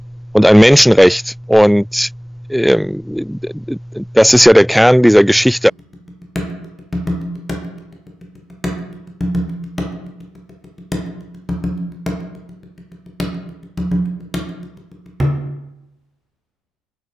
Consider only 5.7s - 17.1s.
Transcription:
5.79 high conga
5.93 high conga
6.08 high conga
6.22 high conga
6.36 high conga
6.50 high conga
6.64 high conga
6.79 high conga
6.93 high conga
7.07 high conga
7.21 high conga
7.35 high conga
7.49 high conga
7.64 high conga
7.78 high conga
7.93 high conga
8.07 high conga
8.21 high conga
8.35 high conga
8.50 high conga
8.64 high conga
8.79 high conga
8.93 high conga
9.07 high conga
9.21 high conga
9.35 high conga
9.49 high conga
9.64 high conga
9.78 high conga
9.92 high conga
10.06 high conga
10.20 high conga
10.35 high conga
10.49 high conga
10.64 high conga
10.78 high conga
10.92 high conga
11.06 high conga
11.21 high conga
11.35 high conga
11.49 high conga
11.64 high conga
11.78 high conga
11.92 high conga
12.06 high conga
12.20 high conga
12.35 high conga
12.49 high conga
12.63 high conga
12.78 high conga
12.92 high conga
13.06 high conga
13.20 high conga
13.34 high conga
13.49 high conga
13.63 high conga
13.77 high conga
13.91 high conga
14.06 high conga
14.20 high conga
14.34 high conga
14.49 high conga
14.63 high conga
14.77 high conga
14.92 high conga
15.06 high conga
15.20 low conga

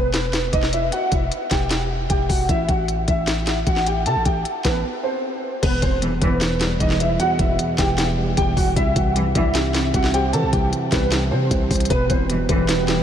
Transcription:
Already playing: E1 B3 B4
0.14 snare, closed hi-hat
0.33 snare, closed hi-hat
0.53 E1 D#4 D#5, kick, closed hi-hat
0.63 snare
0.73 E4 E5, closed hi-hat
0.92 F#4 F#5, closed hi-hat
1.12 E1 E4 E5, kick, closed hi-hat
1.32 closed hi-hat
1.51 E1 G4 G5, kick, snare, closed hi-hat
1.71 snare, closed hi-hat
2.10 E1 G4 G5, kick, closed hi-hat
2.29 E1 F#4 F#5, kick, open hi-hat
2.49 A1 E4 E5, kick, closed hi-hat
2.69 A1 F#4 F#5, kick, closed hi-hat
2.88 closed hi-hat
3.08 A1 E4 E5, kick, closed hi-hat
3.27 snare, closed hi-hat
3.47 snare, closed hi-hat
3.67 A1 F#4 F#5, kick, closed hi-hat
3.76 snare
3.86 G4 G5, closed hi-hat
4.06 C3 A4 A5, closed hi-hat
4.16 A1
4.25 A1 G4 G5, kick, closed hi-hat
4.45 closed hi-hat
4.65 A1 B3 B4, kick, snare, closed hi-hat
5.03 C4 C5
5.63 E1 E2 B3 B4, kick, closed hi-hat, crash
5.82 E1 B2 C4 C5, kick, closed hi-hat
6.02 B1 E2 G2 E3, closed hi-hat
6.22 E1 B1 G2 E3 B3 B4, kick, closed hi-hat
6.41 E2, snare, closed hi-hat
6.61 G3, snare, closed hi-hat
6.80 E1 E2 D#4 D#5, kick, closed hi-hat
6.90 snare
7.00 B3 E4 E5, closed hi-hat
7.20 E2 F#4 F#5, closed hi-hat
7.39 E1 B2 E4 E5, kick, closed hi-hat
7.59 E2, closed hi-hat
7.78 E1 E3 G4 G5, kick, snare, closed hi-hat
7.98 E2, snare, closed hi-hat
8.18 G3
8.37 E1 E2 G4 G5, kick, closed hi-hat
8.56 E1 B3 F#4 F#5, kick, open hi-hat
8.76 C2 C3 E4 E5, kick, closed hi-hat
8.96 C2 E3 F#4 F#5, kick, closed hi-hat
9.16 C2 G2 C3 E3, closed hi-hat
9.35 C2 G2 E3 G3 E4 E5, kick, closed hi-hat
9.55 C3, snare, closed hi-hat
9.74 C4, snare, closed hi-hat
9.94 C2 C3 F#4 F#5, kick, closed hi-hat
10.04 snare
10.14 G4 C5 G5, closed hi-hat
10.33 C3 E3 A4 A5, closed hi-hat
10.43 C2
10.53 C2 E3 G4 G5, kick, closed hi-hat
10.73 C3, closed hi-hat
10.92 C2 G3 B3 B4, kick, snare, closed hi-hat
11.12 C3, snare, closed hi-hat
11.31 C3 C4 C5
11.51 C2 C3, kick, closed hi-hat
11.71 C2 C5, kick, closed hi-hat, open hi-hat
11.76 closed hi-hat
11.80 closed hi-hat
11.85 closed hi-hat
11.90 E1 B2 E3 B3 G4 B4, kick, closed hi-hat
12.10 E1 E3 C4 C5, kick, closed hi-hat
12.29 B1 G2 B2 E3, closed hi-hat
12.49 E1 B1 G2 E3 G3 B3 B4, kick, closed hi-hat
12.69 B2, snare, closed hi-hat
12.88 B3, snare, closed hi-hat

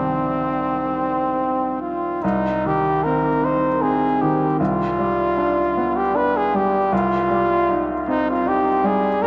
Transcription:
Already playing: C2 D#3 G3 C4
1.81 F4
2.23 C2 D#4
2.66 D#3 G4
3.04 C4 A#4
3.45 D#4 C5
3.82 C4 G#4
4.22 D#3 G4
4.60 C2 F4
4.99 G3
5.37 D4
5.77 B3
5.97 G4
6.14 D4 B4
6.37 G#4
6.54 G3 G4
6.92 C2 F4
7.30 G3
7.69 D#4
8.08 C4 D#4
8.30 F4
8.46 D#4 G4
8.84 G3 G#4
9.22 A#4

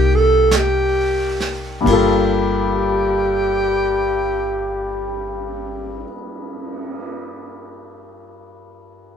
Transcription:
Already playing: C2 A#3 D4 D#4 G4
0.15 A4
0.51 brush sweep, snare, hi-hat pedal
0.56 G4
1.40 snare
1.81 G2 G3
1.86 G1 A#3 G4, kick, ride
1.90 F4 A4
2.81 cymbal swell

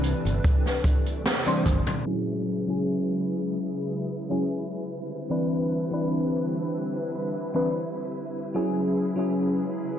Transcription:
Already playing: C2 C3 E3 G3 C4 D4 B4
0.03 A3, closed hi-hat
0.25 G1, closed hi-hat
0.44 kick, closed hi-hat
0.66 snare, closed hi-hat
0.84 kick, closed hi-hat
1.06 closed hi-hat
1.26 snare, closed hi-hat
1.46 E3 C4 D4 C5, closed hi-hat, high tom
1.66 G1, kick, closed hi-hat, mid tom
1.87 closed hi-hat, mid tom
2.06 C#3 F#3 G#3 C#4 E4 G#4 B4, crash
2.67 F#3 C#4 E4 G#4
4.30 F#3 C#4 E4 G#4
4.90 D3 G3 C4
5.30 E3 C4 D4 B4
5.91 E3 C4 D4 B4
7.54 E3 C4 D4 B4
8.54 C#3 F#3 G#3 C#4 E4 G#4
9.16 F#3 C#4 E4 G#4

